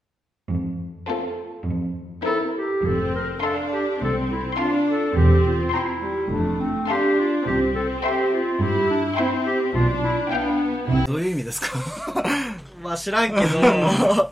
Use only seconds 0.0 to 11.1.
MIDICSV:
0, 0, Header, 1, 7, 480
1, 0, Start_track
1, 0, Key_signature, -1, "major"
1, 0, Tempo, 583658
1, 410, Time_signature, 4, 2, 24, 8
1, 3767, Tempo, 573614
1, 9187, End_track
2, 0, Start_track
2, 0, Title_t, "Violin section"
2, 0, Program_c, 0, 48
2, 897, Note_on_c, 0, 69, 35
2, 1244, Note_off_c, 0, 69, 0
2, 1854, Note_on_c, 0, 70, 44
2, 2218, Note_off_c, 0, 70, 0
2, 2810, Note_on_c, 0, 84, 31
2, 3167, Note_off_c, 0, 84, 0
2, 3769, Note_on_c, 0, 84, 34
2, 4125, Note_off_c, 0, 84, 0
2, 4730, Note_on_c, 0, 84, 34
2, 5090, Note_off_c, 0, 84, 0
2, 5712, Note_on_c, 0, 84, 37
2, 6063, Note_off_c, 0, 84, 0
2, 6673, Note_on_c, 0, 84, 37
2, 7024, Note_off_c, 0, 84, 0
2, 7614, Note_on_c, 0, 84, 39
2, 7970, Note_off_c, 0, 84, 0
2, 8572, Note_on_c, 0, 79, 39
2, 8927, Note_off_c, 0, 79, 0
2, 9187, End_track
3, 0, Start_track
3, 0, Title_t, "Violin section"
3, 0, Program_c, 1, 48
3, 896, Note_on_c, 1, 65, 33
3, 1243, Note_off_c, 1, 65, 0
3, 1855, Note_on_c, 1, 64, 45
3, 2218, Note_off_c, 1, 64, 0
3, 2823, Note_on_c, 1, 77, 35
3, 2824, Note_on_c, 1, 81, 33
3, 3174, Note_off_c, 1, 77, 0
3, 3174, Note_off_c, 1, 81, 0
3, 3774, Note_on_c, 1, 77, 33
3, 3779, Note_on_c, 1, 81, 31
3, 4128, Note_off_c, 1, 77, 0
3, 4131, Note_off_c, 1, 81, 0
3, 4743, Note_on_c, 1, 82, 33
3, 4745, Note_on_c, 1, 79, 34
3, 5096, Note_off_c, 1, 82, 0
3, 5097, Note_off_c, 1, 79, 0
3, 5702, Note_on_c, 1, 77, 34
3, 5703, Note_on_c, 1, 81, 36
3, 6057, Note_off_c, 1, 77, 0
3, 6058, Note_off_c, 1, 81, 0
3, 6663, Note_on_c, 1, 79, 37
3, 6669, Note_on_c, 1, 76, 37
3, 7018, Note_off_c, 1, 79, 0
3, 7022, Note_off_c, 1, 76, 0
3, 7610, Note_on_c, 1, 79, 40
3, 7611, Note_on_c, 1, 76, 38
3, 7968, Note_off_c, 1, 76, 0
3, 7968, Note_off_c, 1, 79, 0
3, 8568, Note_on_c, 1, 77, 43
3, 8568, Note_on_c, 1, 79, 42
3, 8925, Note_off_c, 1, 77, 0
3, 8925, Note_off_c, 1, 79, 0
3, 9187, End_track
4, 0, Start_track
4, 0, Title_t, "Clarinet"
4, 0, Program_c, 2, 71
4, 1852, Note_on_c, 2, 69, 68
4, 1962, Note_off_c, 2, 69, 0
4, 2099, Note_on_c, 2, 67, 49
4, 2347, Note_on_c, 2, 69, 47
4, 2360, Note_off_c, 2, 67, 0
4, 2582, Note_off_c, 2, 69, 0
4, 2592, Note_on_c, 2, 70, 46
4, 2696, Note_off_c, 2, 70, 0
4, 2819, Note_on_c, 2, 69, 49
4, 2925, Note_off_c, 2, 69, 0
4, 3066, Note_on_c, 2, 67, 43
4, 3170, Note_off_c, 2, 67, 0
4, 3316, Note_on_c, 2, 69, 47
4, 3418, Note_off_c, 2, 69, 0
4, 3546, Note_on_c, 2, 64, 42
4, 3649, Note_off_c, 2, 64, 0
4, 3772, Note_on_c, 2, 65, 40
4, 3879, Note_off_c, 2, 65, 0
4, 4016, Note_on_c, 2, 69, 49
4, 4255, Note_on_c, 2, 67, 49
4, 4268, Note_off_c, 2, 69, 0
4, 4492, Note_off_c, 2, 67, 0
4, 4499, Note_on_c, 2, 65, 45
4, 4740, Note_on_c, 2, 64, 48
4, 4753, Note_off_c, 2, 65, 0
4, 5206, Note_off_c, 2, 64, 0
4, 5211, Note_on_c, 2, 62, 44
4, 5460, Note_on_c, 2, 60, 44
4, 5473, Note_off_c, 2, 62, 0
4, 5700, Note_off_c, 2, 60, 0
4, 5707, Note_on_c, 2, 67, 55
4, 5952, Note_on_c, 2, 65, 44
4, 5965, Note_off_c, 2, 67, 0
4, 6177, Note_off_c, 2, 65, 0
4, 6182, Note_on_c, 2, 67, 47
4, 6289, Note_off_c, 2, 67, 0
4, 6418, Note_on_c, 2, 69, 49
4, 6526, Note_off_c, 2, 69, 0
4, 6672, Note_on_c, 2, 67, 50
4, 6901, Note_off_c, 2, 67, 0
4, 6907, Note_on_c, 2, 65, 48
4, 7149, Note_on_c, 2, 67, 56
4, 7161, Note_off_c, 2, 65, 0
4, 7376, Note_off_c, 2, 67, 0
4, 7381, Note_on_c, 2, 62, 47
4, 7487, Note_off_c, 2, 62, 0
4, 7615, Note_on_c, 2, 64, 45
4, 7722, Note_off_c, 2, 64, 0
4, 7848, Note_on_c, 2, 67, 52
4, 7957, Note_off_c, 2, 67, 0
4, 8086, Note_on_c, 2, 65, 50
4, 8195, Note_off_c, 2, 65, 0
4, 8332, Note_on_c, 2, 64, 52
4, 8439, Note_off_c, 2, 64, 0
4, 8564, Note_on_c, 2, 62, 51
4, 8871, Note_off_c, 2, 62, 0
4, 9055, Note_on_c, 2, 60, 51
4, 9187, Note_off_c, 2, 60, 0
4, 9187, End_track
5, 0, Start_track
5, 0, Title_t, "Viola section"
5, 0, Program_c, 3, 48
5, 899, Note_on_c, 3, 60, 36
5, 1245, Note_off_c, 3, 60, 0
5, 1859, Note_on_c, 3, 60, 41
5, 2220, Note_off_c, 3, 60, 0
5, 2347, Note_on_c, 3, 60, 38
5, 2787, Note_off_c, 3, 60, 0
5, 2823, Note_on_c, 3, 62, 39
5, 3286, Note_off_c, 3, 62, 0
5, 3299, Note_on_c, 3, 60, 36
5, 3771, Note_off_c, 3, 60, 0
5, 3779, Note_on_c, 3, 62, 38
5, 4244, Note_off_c, 3, 62, 0
5, 4249, Note_on_c, 3, 60, 39
5, 4722, Note_off_c, 3, 60, 0
5, 4735, Note_on_c, 3, 60, 36
5, 4802, Note_off_c, 3, 60, 0
5, 4971, Note_on_c, 3, 55, 35
5, 5208, Note_off_c, 3, 55, 0
5, 5211, Note_on_c, 3, 57, 39
5, 5687, Note_off_c, 3, 57, 0
5, 5702, Note_on_c, 3, 62, 39
5, 6170, Note_off_c, 3, 62, 0
5, 6178, Note_on_c, 3, 60, 36
5, 7138, Note_off_c, 3, 60, 0
5, 7143, Note_on_c, 3, 64, 44
5, 7608, Note_off_c, 3, 64, 0
5, 7623, Note_on_c, 3, 60, 42
5, 8090, Note_on_c, 3, 62, 47
5, 8097, Note_off_c, 3, 60, 0
5, 8559, Note_off_c, 3, 62, 0
5, 8569, Note_on_c, 3, 59, 49
5, 9033, Note_on_c, 3, 64, 52
5, 9039, Note_off_c, 3, 59, 0
5, 9187, Note_off_c, 3, 64, 0
5, 9187, End_track
6, 0, Start_track
6, 0, Title_t, "Cello section"
6, 0, Program_c, 4, 48
6, 422, Note_on_c, 4, 41, 42
6, 795, Note_off_c, 4, 41, 0
6, 1370, Note_on_c, 4, 41, 48
6, 1748, Note_off_c, 4, 41, 0
6, 2334, Note_on_c, 4, 41, 42
6, 2713, Note_off_c, 4, 41, 0
6, 3292, Note_on_c, 4, 36, 42
6, 3668, Note_off_c, 4, 36, 0
6, 4250, Note_on_c, 4, 40, 43
6, 4630, Note_off_c, 4, 40, 0
6, 5221, Note_on_c, 4, 41, 43
6, 5601, Note_off_c, 4, 41, 0
6, 6181, Note_on_c, 4, 48, 45
6, 6558, Note_off_c, 4, 48, 0
6, 7138, Note_on_c, 4, 43, 48
6, 7515, Note_off_c, 4, 43, 0
6, 8094, Note_on_c, 4, 47, 50
6, 8470, Note_off_c, 4, 47, 0
6, 9053, Note_on_c, 4, 48, 55
6, 9187, Note_off_c, 4, 48, 0
6, 9187, End_track
7, 0, Start_track
7, 0, Title_t, "Double bass section"
7, 0, Program_c, 5, 48
7, 2340, Note_on_c, 5, 29, 42
7, 2716, Note_off_c, 5, 29, 0
7, 4258, Note_on_c, 5, 28, 42
7, 4635, Note_off_c, 5, 28, 0
7, 5214, Note_on_c, 5, 29, 38
7, 5597, Note_off_c, 5, 29, 0
7, 6183, Note_on_c, 5, 36, 43
7, 6559, Note_off_c, 5, 36, 0
7, 8092, Note_on_c, 5, 35, 49
7, 8470, Note_off_c, 5, 35, 0
7, 9048, Note_on_c, 5, 36, 48
7, 9187, Note_off_c, 5, 36, 0
7, 9187, End_track
0, 0, End_of_file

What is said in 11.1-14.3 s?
どういう意味ですか？まあ知らんけど。